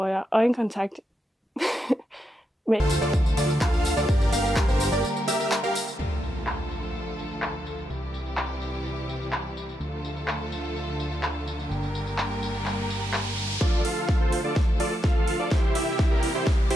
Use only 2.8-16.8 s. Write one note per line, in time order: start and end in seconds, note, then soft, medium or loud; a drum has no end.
2.80 2.99 D2 loud
2.80 5.95 D3 medium
2.80 4.07 F3 medium
2.80 4.07 A3 medium
2.80 2.98 F4 medium
2.80 4.07 F4 medium
2.80 2.98 A4 medium
2.80 4.07 A4 medium
2.80 2.98 C5 medium
2.80 2.98 C5 loud
2.90 open hi-hat medium
2.90 tambourine medium
3.01 3.35 D2 loud
3.01 3.14 F4 medium
3.01 3.14 A4 medium
3.01 3.14 D5 medium
3.01 tambourine soft
3.13 kick loud
3.13 tambourine soft
3.26 tambourine soft
3.37 3.59 D2 loud
3.37 3.50 F4 loud
3.37 3.50 A4 medium
3.37 3.50 D5 loud
3.37 open hi-hat loud
3.37 tambourine medium
3.50 tambourine soft
3.61 3.94 D2 loud
3.61 3.94 F4 medium
3.61 3.94 A4 medium
3.61 3.94 F5 loud
3.61 kick loud
3.61 clap loud
3.61 tambourine soft
3.74 tambourine soft
3.85 open hi-hat medium
3.85 tambourine medium
3.97 4.06 D2 loud
3.97 4.07 F4 loud
3.97 4.07 A4 medium
3.97 4.07 D5 loud
3.97 tambourine soft
4.09 4.30 G1 medium
4.09 5.97 G3 medium
4.09 5.97 A#3 medium
4.09 4.30 G4 medium
4.09 5.97 G4 medium
4.09 4.30 A#4 medium
4.09 5.97 A#4 medium
4.09 4.30 D5 medium
4.09 kick loud
4.09 tambourine soft
4.21 tambourine soft
4.32 4.66 G1 loud
4.32 4.65 G4 loud
4.32 4.65 A#4 medium
4.32 4.65 F5 loud
4.32 open hi-hat loud
4.32 tambourine medium
4.45 tambourine soft
4.56 kick loud
4.56 clap loud
4.56 tambourine soft
4.68 4.90 G1 loud
4.68 4.88 G4 medium
4.68 4.88 A#4 medium
4.68 4.88 C5 medium
4.68 tambourine soft
4.80 open hi-hat medium
4.80 tambourine medium
4.92 5.04 G1 loud
4.92 5.05 G4 medium
4.92 5.05 A#4 medium
4.92 5.04 D5 medium
4.92 5.05 D5 medium
4.92 tambourine soft
5.05 tambourine soft
5.17 tambourine soft
5.28 5.37 G4 loud
5.28 5.37 A#4 medium
5.28 5.37 E5 loud
5.28 open hi-hat loud
5.28 tambourine medium
5.40 5.52 G4 medium
5.40 5.52 A#4 medium
5.40 5.52 E5 medium
5.40 tambourine soft
5.52 clap loud
5.52 tambourine soft
5.63 5.76 G4 medium
5.63 5.76 A#4 medium
5.63 5.76 F5 medium
5.63 tambourine soft
5.75 open hi-hat medium
5.75 tambourine medium
5.88 tambourine soft
5.99 7.87 D2 medium
5.99 7.88 D3 medium
5.99 7.88 F3 medium
5.99 7.88 A3 medium
5.99 7.88 F4 medium
5.99 7.88 A4 medium
5.99 crash medium
5.99 tambourine soft
5.99 impact medium
6.24 tambourine medium
6.36 tambourine soft
6.47 clap loud
6.47 tambourine soft
6.71 tambourine medium
6.83 tambourine soft
6.95 tambourine soft
7.19 tambourine medium
7.31 tambourine soft
7.42 clap loud
7.42 tambourine soft
7.67 tambourine medium
7.78 tambourine soft
7.90 9.78 C2 medium
7.90 9.78 C3 medium
7.90 9.78 E3 medium
7.90 9.78 G3 medium
7.90 9.78 E4 medium
7.90 9.78 G4 medium
7.90 tambourine soft
8.14 tambourine medium
8.26 tambourine soft
8.37 clap loud
8.37 tambourine soft
8.62 tambourine medium
8.74 tambourine soft
8.85 tambourine soft
9.09 tambourine medium
9.21 tambourine soft
9.32 clap loud
9.32 tambourine soft
9.57 tambourine medium
9.69 tambourine soft
9.80 11.68 D2 medium
9.80 13.57 D3 medium
9.80 11.69 F3 medium
9.80 11.69 A3 medium
9.80 11.69 F4 medium
9.80 11.69 A4 medium
9.80 tambourine soft
9.80 riser medium
10.05 tambourine medium
10.17 tambourine soft
10.28 clap loud
10.28 tambourine soft
10.52 tambourine medium
10.64 tambourine soft
10.76 tambourine soft
11.00 tambourine medium
11.12 tambourine soft
11.23 clap loud
11.23 tambourine soft
11.47 tambourine medium
11.59 tambourine soft
11.70 13.59 G1 medium
11.70 13.59 G3 medium
11.70 13.59 A#3 medium
11.70 13.59 G4 medium
11.70 13.59 A#4 medium
11.70 tambourine soft
11.83 tambourine soft
11.95 tambourine medium
12.07 tambourine soft
12.18 clap loud
12.18 tambourine soft
12.31 tambourine soft
12.43 tambourine medium
12.55 tambourine soft
12.66 clap medium
12.66 tambourine soft
12.90 tambourine medium
13.02 tambourine soft
13.13 clap loud
13.13 tambourine soft
13.26 tambourine soft
13.38 tambourine medium
13.50 tambourine soft
13.61 13.82 D2 loud
13.61 15.50 D3 medium
13.61 15.50 F3 medium
13.61 15.50 A3 medium
13.61 13.82 F4 medium
13.61 15.50 F4 medium
13.61 13.82 A4 medium
13.61 15.50 A4 medium
13.61 13.82 D5 medium
13.61 kick loud
13.61 snare soft
13.61 riser medium
13.85 14.18 D2 medium
13.85 14.18 F4 loud
13.85 14.18 A4 medium
13.85 14.18 F5 loud
13.85 open hi-hat loud
14.09 kick loud
14.09 snare soft
14.21 14.42 D2 medium
14.21 14.41 F4 medium
14.21 14.41 A4 medium
14.21 14.41 C5 medium
14.32 open hi-hat medium
14.44 14.78 D2 loud
14.44 14.57 F4 medium
14.44 14.57 A4 medium
14.44 14.57 D5 medium
14.56 kick loud
14.56 snare medium
14.80 15.02 D2 loud
14.80 14.93 F4 medium
14.80 14.93 A4 medium
14.80 14.93 D5 loud
14.80 open hi-hat loud
15.04 15.37 D2 medium
15.04 15.37 F4 medium
15.04 15.37 A4 medium
15.04 15.37 F5 medium
15.04 kick loud
15.04 snare medium
15.28 open hi-hat medium
15.40 15.49 D2 medium
15.40 15.50 F4 medium
15.40 15.50 A4 medium
15.40 15.50 D5 loud
15.51 15.73 C2 loud
15.51 16.75 C3 medium
15.51 16.75 E3 medium
15.51 16.75 G3 medium
15.51 16.75 E4 medium
15.51 15.72 E4 medium
15.51 16.75 G4 medium
15.51 15.72 G4 medium
15.51 15.72 C5 medium
15.51 kick loud
15.51 snare medium
15.75 16.09 C2 medium
15.75 16.08 E4 loud
15.75 16.08 G4 medium
15.75 16.08 E5 loud
15.75 open hi-hat loud
15.99 kick loud
15.99 snare medium
16.11 16.33 C2 loud
16.11 16.31 E4 medium
16.11 16.31 G4 medium
16.11 16.31 A#4 medium
16.23 open hi-hat loud
16.35 16.68 C2 loud
16.35 16.47 E4 medium
16.35 16.47 G4 medium
16.35 16.47 C5 medium
16.47 kick loud
16.47 snare medium
16.70 16.75 C2 medium
16.70 16.75 E4 loud
16.70 16.75 G4 medium
16.70 16.75 C5 loud
16.70 open hi-hat loud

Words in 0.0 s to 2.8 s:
jeg øjenkontakt med